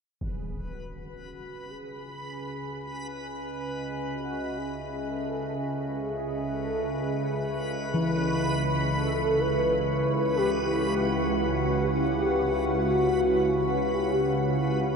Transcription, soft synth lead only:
0.22 G#4
0.72 F#4
1.21 F#4
1.70 G#4
2.18 G#4
4.10 F#4
4.57 G#4
5.08 A4
5.55 G#4
6.04 G#4
6.53 A4
7.00 G#4
8.91 A4
9.40 B4
9.88 B4
10.36 G4
11.33 F#4
11.81 G4
12.78 F#4
13.74 G4

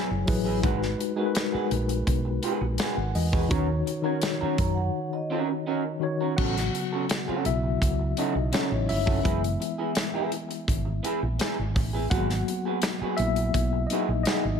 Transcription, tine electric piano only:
Already playing: F#3 E4 G#4 C#5
0.25 F#3 E4 G#4 B4
0.62 G#3 D#4 F#4 B4
1.15 G#3 D#4 F#4 A#4
1.26 B4
2.79 G#5
2.96 F#5
3.15 D#5
3.32 B4
3.47 D#3 D#4 F#4
3.52 C#5
4.02 D#3 D#4 F#4 C#5
5.99 D#3 D#4 F#4 C#5
6.36 C#3 F#3 B3 F#4 F#5
7.45 C#3 F#3 B3 E4 E5
8.19 D#4 D#5
8.54 C#4 C#5
8.89 E4 E5
9.24 E3 G#3 B3
12.10 F#3 A#3 B3 F#4 F#5
13.17 F#3 A#3 B3 E4 E5
13.87 D#4 D#5
14.23 D#5
14.28 D#4

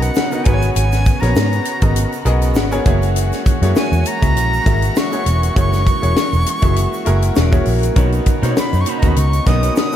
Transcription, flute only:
0.02 F#5
0.44 G#5
0.74 G#5
1.20 A#5
3.76 G#5
4.07 A#5
4.98 C#6
5.59 C#6
8.59 B5
8.81 C#6
8.89 B5
8.99 A#5
9.08 B5
9.18 C#6
9.47 D#6
9.77 D#6

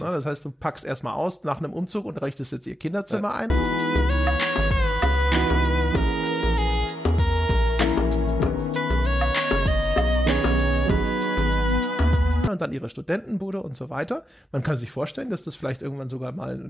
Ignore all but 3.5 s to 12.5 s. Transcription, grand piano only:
Already playing: E3 B3 D#4
3.50 F#4
5.31 E3 B3 D#4 F#4
5.92 E3 A#3
5.96 C#4 G#4
7.79 E3 A#3 C#4 E4
8.40 D#3 B3
8.44 C#4 B4
10.26 D#3 B3 C#4 G#4
10.85 F#3 B3 D#4
10.92 G#4

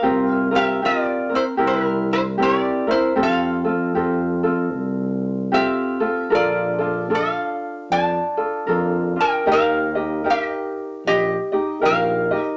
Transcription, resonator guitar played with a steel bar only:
Already playing: A#4 F5
0.32 E5
0.55 G4 E5
0.85 F4 D#5
1.04 D5
1.35 E4 C5
1.67 E4 B4
1.85 A#4
2.13 E4 C5
2.42 G4 C#5
2.62 D5
2.91 E4 C5
3.23 A4 F5
5.54 G4 E5
6.35 F4 D5
7.15 A4 F5
7.92 D5 A5
9.21 A#4 G5
9.52 A#4 F5
10.30 G4 D#5
11.07 G4 D#5
11.85 A#4 F5
12.44 D#5

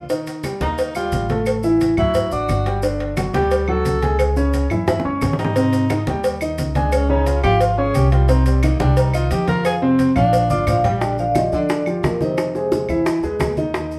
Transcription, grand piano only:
0.10 D#3 D#4 D#5
0.44 G3 G4 G5
0.61 A#3 A#4 A#5
0.96 G3 G4 G5
1.30 A3 A4 A5
1.64 E3 E4 E5
1.98 F#3 F#4 F#5
2.32 D4 D5 D6
2.66 G3 G4 G5
2.83 D3 D4 D5
3.17 F#3 F#4 F#5
3.34 G3 G4 G5
3.68 F#3 F#4 F#5
4.02 G#3 G#4 G#5
4.36 C#3 C#4 C#5
4.71 E3 E4 E5
5.05 C#4 C#5 C#6
5.39 G3 G4 G5
5.56 C3 C4 C5
5.90 D#3 D#4 D#5
6.07 G3 G4 G5
6.41 D#3 D#4 D#5
6.76 G#3 G#4 G#5
7.10 C#3 C#4 C#5
7.44 F3 F4 F5
7.78 C#4 C#5 C#6
8.11 G3 G4 G5
8.28 C3 C4 C5
8.63 D#3 D#4 D#5
8.80 G3 G4 G5
9.13 D#3 D#4 D#5
9.48 F3 F4 F5
9.82 C3 C4 C5
10.15 F3 F4 F5
10.50 D4 D5 D6
10.84 G3 G4 G5
11.01 D3 D4 D5
11.36 F3 F4 G4
11.53 D3 D4 D5
11.87 F3 F4 G4
12.21 D#3 D#4 D#5
12.55 G#3 G#4 C5
12.89 E3 E4 E5
13.23 G#3 G#4 B4
13.57 D#3 D#4 D#5
13.75 D#3 D#4 D#5

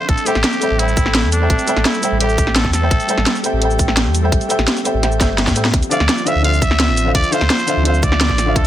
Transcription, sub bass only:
0.09 A1
0.35 A1
0.71 A1
0.97 A1
1.23 E2
1.50 A1
1.76 A1
2.12 A1
2.38 A1
2.65 E2
2.91 A1
3.17 A1
3.53 A1
3.79 A1
4.06 E2
4.32 A1
4.58 A1
4.94 A1
5.20 G1
5.47 A2
5.74 D2
6.00 D2
6.35 D2
6.62 D2
6.88 A1
7.15 D2
7.41 D2
7.77 D2
8.03 D2
8.29 A1
8.56 D2

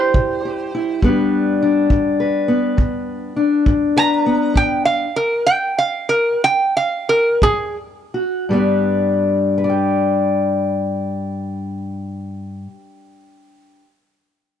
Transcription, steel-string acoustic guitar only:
Already playing: G3 E4 G4 C5
0.15 C3
0.45 G4
0.75 E4
1.02 G2 G3 B3 D4 B4
1.62 D4
1.91 G2
2.20 B4
2.48 B3
2.77 G2
3.36 D4
3.68 G2
3.96 B4
4.26 B3
4.54 G2
7.42 G#2
8.14 F#4
8.49 G2 G3
8.53 B3 D4 B4
9.58 B4
9.64 D5
9.69 G5

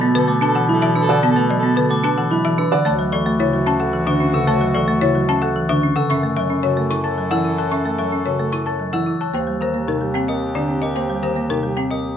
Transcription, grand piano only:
0.01 F#4
0.14 A4
0.41 B4
0.68 E4
0.96 B4
1.09 D5
1.36 B4
1.63 F#4
1.77 A4
2.04 B4
2.31 E4
2.58 B4
2.72 D5
2.85 C#5
3.12 A4
3.39 E4
3.52 F#4
3.80 A4
4.07 D4
4.34 A4
4.47 C#5
4.74 A4
5.01 E4
5.15 F#4
5.42 A4
5.69 D4
5.96 A4
6.09 E5
6.36 C#5
6.64 F#4
6.77 A4
7.04 C#5
7.31 E4
7.58 C#5
7.72 E5
7.99 C#5
8.26 F#4
8.40 A4
8.66 C#5
8.93 E4
9.21 C#5
9.34 C5
9.61 A#4
9.88 D#4
10.02 G4
10.29 A#4
10.56 D4
10.83 A#4
10.96 C5
11.23 A#4
11.50 D#4
11.64 G4
11.91 A#4

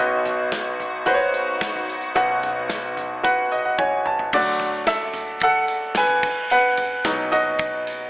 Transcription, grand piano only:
Already playing: B1 B2 F#4 B4 D#5
1.06 F#4 B4 C5
1.14 C#5
2.15 B1 B2 F#4 B4 F#5
3.23 F#4 B4 F#5
3.52 D#5
3.65 F#5
3.78 F#4 C#5 G#5
4.07 A5
4.33 D3 F#3 A3 F#4 D5
4.88 A4 E5
5.43 A4 F#5
5.97 B4 G#5
6.51 B4 F#5
7.05 B2 F#3 D#4
7.32 F#4 D#5

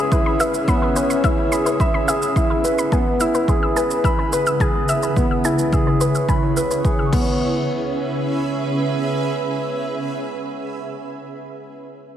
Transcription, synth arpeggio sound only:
0.12 B4
0.26 B5
0.40 E5
0.68 B5
0.82 B4
0.96 B4
1.10 B5
1.24 E5
1.52 B5
1.66 B4
1.80 B4
1.94 B5
2.08 E5
2.36 B5
2.50 B4
2.64 B4
2.79 B5
2.92 G#5
3.21 E6
3.35 B4
3.49 B4
3.63 E6
3.76 G#5
4.05 E6
4.19 B4
4.33 B4
4.47 E6
4.61 G#5
4.89 E6
5.03 B4
5.17 B4
5.31 E6
5.45 G#5
5.73 E6
5.87 B4
6.01 B4
6.15 E6
6.29 G#5
6.57 E6
6.71 B4
6.85 B4
6.99 E6
7.13 B4

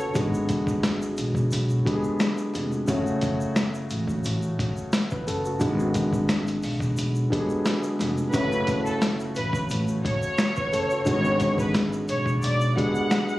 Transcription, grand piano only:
Already playing: A4 B4
0.01 F#4
0.14 D3 F#3 G#3 B3 F#4
1.85 D3 F#3 G#3 B3 G4
1.94 G#4
2.87 C#3 F#3 A3 C#4 F#4
5.11 B4
5.27 A4
5.46 F#4
5.59 D3 F#3 G#3 B3 F#4
7.30 D3 F#3 G#3 B3 G4
7.39 G#4
8.33 C#3 F#3 A3 C#4 F#4
10.56 B4
10.72 A4
10.92 F#4
11.05 D3 F#3 G#3 B3 F#4
12.76 D3 F#3 G#3 B3 G4
12.85 G#4

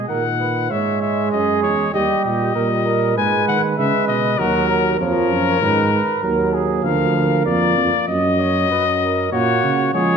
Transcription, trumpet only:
0.09 F#5
0.71 E5
1.02 E5
1.32 D#5
1.63 C#5
1.94 D#5
2.25 D#5
3.17 G#5
3.48 F#5
3.78 E5
4.08 D#5
4.39 A#4
5.00 A#4
6.84 F5
7.46 D5
8.08 D#5
9.32 C#5
9.94 C#5

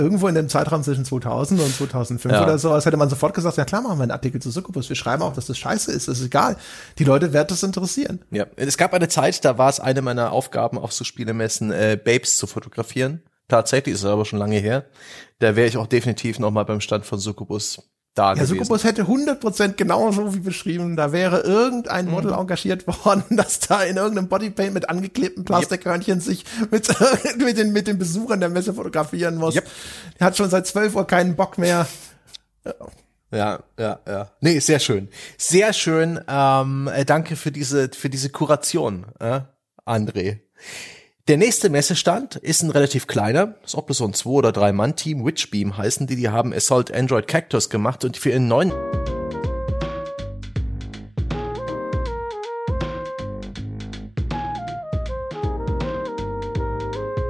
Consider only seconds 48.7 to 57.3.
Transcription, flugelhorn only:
Already playing: C#5
49.08 C5
49.33 A#4
49.46 C5
49.70 C#5
51.34 G#4
51.58 C5
52.08 A#4
52.33 G#4
52.45 A#4
52.71 C5
54.33 G#5
54.58 F5
54.83 D#5
55.08 C5
55.33 G#4
55.59 A#4
55.84 C5
56.08 A#4
56.58 A#4
56.96 C5

